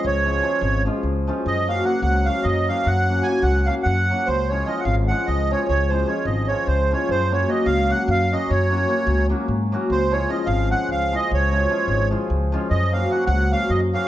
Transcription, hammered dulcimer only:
\new Staff \with { instrumentName = "Hammered dulcimer" } { \time 7/8 \key ges \lydian \tempo 4 = 149 r8 <f aes des' f'>8 <f aes des' f'>8 r8 <f aes des' f'>8 r8 <f aes des' f'>8 | r8 <ges bes des' ges'>8 <ges bes des' ges'>8 r8 <ges bes des' ges'>8 r8 <ges bes des' ges'>8 | r8 <ges bes des' ges'>8 <ges bes des' ges'>8 r8 <ges bes des' ges'>8 r8 <ges bes des' ges'>8 | r8 <f aes des' f'>8 <f aes des' f'>8 r8 <f aes des' f'>8 r8 <f aes des' f'>8 |
r8 <f aes des' f'>8 <f aes des' f'>8 r8 <f aes des' f'>8 r8 <f aes des' f'>8 | r8 <ges bes des' ges'>8 <ges bes des' ges'>8 r8 <ges bes des' ges'>8 r8 <ges bes des' ges'>8 | r8 <ges bes des' ges'>8 <ges bes des' ges'>8 r8 <ges bes des' ges'>8 r8 <ges bes des' ges'>8 | r8 <f aes des' f'>8 <f aes des' f'>8 r8 <f aes des' f'>8 r8 <f aes des' f'>8 |
r8 <f aes des' f'>8 <f aes des' f'>8 r8 <f aes des' f'>8 r8 <f aes des' f'>8 | r8 <ges bes des' ges'>8 <ges bes des' ges'>8 r8 <ges bes des' ges'>8 r8 <ges bes des' ges'>8 | }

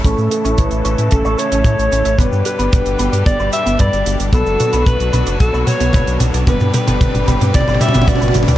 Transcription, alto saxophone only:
\new Staff \with { instrumentName = "Alto saxophone" } { \time 4/4 \key a \mixolydian \tempo 4 = 112 a'4 b'4 a'8 cis''4. | b'8 b'4. d''8 e''8 d''8. r16 | a'4 b'4 a'8 cis''4 r8 | b'8 b'4. d''8 e''8 d''8. r16 | }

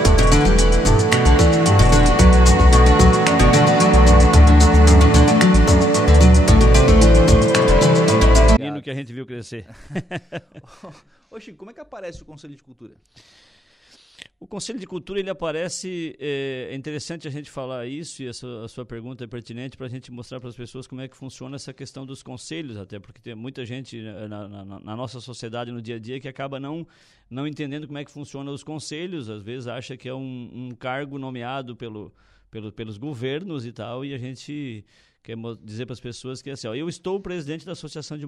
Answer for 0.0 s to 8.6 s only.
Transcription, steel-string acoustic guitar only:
\new Staff \with { instrumentName = "Steel-string acoustic guitar" } { \clef bass \time 4/4 \key e \minor \tempo 4 = 112 g,16 b,16 d16 g16 e8 g,16 r16 b,16 d16 e8 g,16 b,16 d16 g16 | fis8 fis,16 r16 b,16 d16 fis8 fis,16 b,16 d16 b16 fis8 fis,16 r16 | a,16 d16 fis8 fis,16 a,16 d16 a16 fis8 fis,16 r16 a,16 d16 fis8 | a,16 b,16 c16 a16 e8 a,16 r16 b,16 c16 e8 a,16 b,16 c16 a16 | }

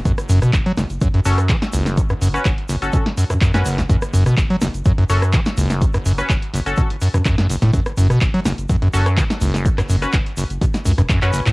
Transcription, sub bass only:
\new Staff \with { instrumentName = "Sub bass" } { \clef bass \time 4/4 \key fis \minor \tempo 4 = 125 fis,,16 r16 fis,,16 r16 fis,,16 r8 fis,,16 r8 fis,,16 r8. cis,16 r16 | r8 fis,,16 r16 fis,,16 r8 fis,,16 r8. fis,16 r8. fis,,16 | fis,,16 r16 fis,,16 r16 fis,,16 r8 fis,,16 r8 fis,,16 r8. cis,16 r16 | r8 fis,,16 r16 fis,,16 r8 fis,,16 r8. fis,16 r8. e,,16 |
fis,,16 r16 fis,,16 r16 fis,,16 r8 fis,,16 r8 fis,,16 r8. cis,16 r16 | r8 fis,,16 r16 fis,,16 r8 fis,,16 r8 cis,16 e,,16 r8. cis,16 | }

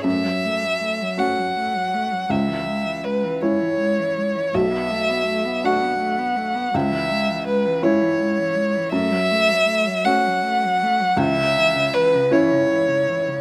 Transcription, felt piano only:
\new Staff \with { instrumentName = "Felt piano" } { \time 6/8 \key fis \minor \tempo 4. = 54 fis,4. <cis' fis'>4. | cis,4. <cis' e'>4. | b,,4. <d' fis'>4. | cis,4. <cis' e'>4. |
fis,4. <cis' fis'>4. | cis,4. <cis' e'>4. | }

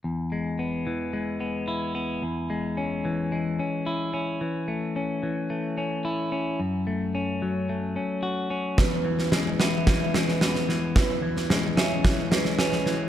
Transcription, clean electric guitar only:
\new Staff \with { instrumentName = "Clean electric guitar" } { \clef bass \time 4/4 \key e \major \tempo 4 = 110 e,8 gis8 b8 e8 gis8 b8 e'8 b8 | e,8 gis8 cis'8 e8 gis8 cis'8 e'8 cis'8 | e8 a8 cis'8 e8 a8 cis'8 e'8 cis'8 | fis,8 a8 cis'8 fis8 a8 cis'8 fis'8 cis'8 |
e,8 e8 gis8 b8 e8 gis8 b8 e8 | e,8 e8 gis8 cis'8 e8 gis8 cis'8 e8 | }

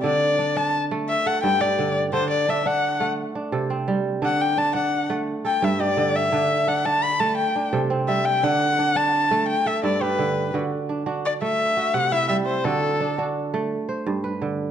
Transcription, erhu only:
\new Staff \with { instrumentName = "Erhu" } { \time 12/8 \key d \mixolydian \tempo 4. = 114 d''4. a''8 r4 e''8 fis''8 g''8 d''4 r8 | c''8 d''8 e''8 fis''4 r2. r8 | fis''8 g''8 a''8 fis''4 r4 g''8 e''8 d''4 e''8~ | e''4 fis''8 a''8 b''8 a''8 g''4 r4 e''8 g''8 |
fis''4. a''4. g''8 e''8 d''8 b'4. | r2 d''8 e''4. fis''8 e''8 e''8 c''8 | a'4. r1 r8 | }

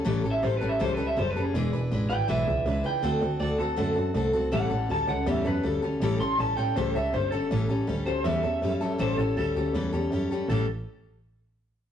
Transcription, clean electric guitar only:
\new Staff \with { instrumentName = "Clean electric guitar" } { \time 4/4 \key a \mixolydian \tempo 4 = 161 \tuplet 3/2 { r4 e''8 c''8 b'8 e''8 c''8 b'8 e''8 c''8 b'8 gis'8~ } | gis'8 r4 g''8 e''4. g''8~ | g''4 d''8 a'2 r8 | fis''4 a''8 fis''8 e''8 b'8 a'8 r8 |
r8 c'''8 a''8 g''8 c''8 e''8 c''8 a'8 | r4. c''8 e''2 | c''8 a'8 a'4 r2 | a'8 r2. r8 | }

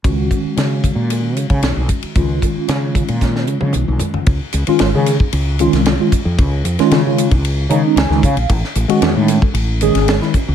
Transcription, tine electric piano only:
\new Staff \with { instrumentName = "Tine electric piano" } { \time 4/4 \key des \mixolydian \tempo 4 = 114 << { r1 | r1 | \key des \major r1 | r2. aes''8 f''8 |
r1 | } \\ { <ees aes des' ges'>1 | <ees aes des' f'>1 | r8. <ees aes des' f'>8 <ees aes des' aes'>8 <des' ees'>16 r8 <ees aes des' f'>8 r16 <ees aes des' f'>16 <des' f'>16 r16 | r8. <ees aes des' f'>8 <ees aes des' f'>8 <des' f'>16 r8 <ees aes des' ees'>8 r16 <ees aes des' ees'>16 <des' f'>16 r16 |
r8. <ees gis cis' ges'>8 <ees gis cis' ees'>8 <cis' a'>16 r8 <ees gis cis' gis'>8 r16 <ees gis cis' e'>16 <cis' ges'>16 r16 | } >> }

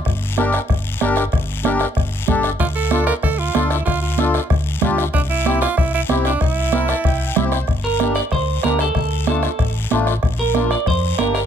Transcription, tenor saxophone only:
\new Staff \with { instrumentName = "Tenor saxophone" } { \time 4/4 \key g \dorian \tempo 4 = 189 r1 | r1 | f'8 a'4 bes'8 a'8 f'4 e'8 | f'8 f'4. r2 |
d'8 e'4 f'8 e'8 e'8 c'8 d'8 | e'2. r4 | r1 | r1 |
r1 | }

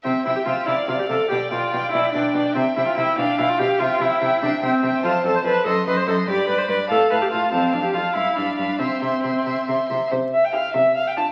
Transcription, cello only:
\new Staff \with { instrumentName = "Cello" } { \clef bass \time 6/8 \key c \major \tempo 4. = 96 c8 c8 c8 c8 c8 c8 | b,8 b,8 b,8 b,8 b,8 b,8 | c8 c8 c8 b,8 b,8 b,8 | c8 c8 c8 c8 c8 c8 |
f,8 f,8 f,8 fis,8 fis,8 fis,8 | g,8 g,8 g,8 a,8 a,8 a,8 | f,8 f,8 f,8 g,8 g,8 g,8 | c8 c8 c8 c8 c8 c8 |
c4. c4. | }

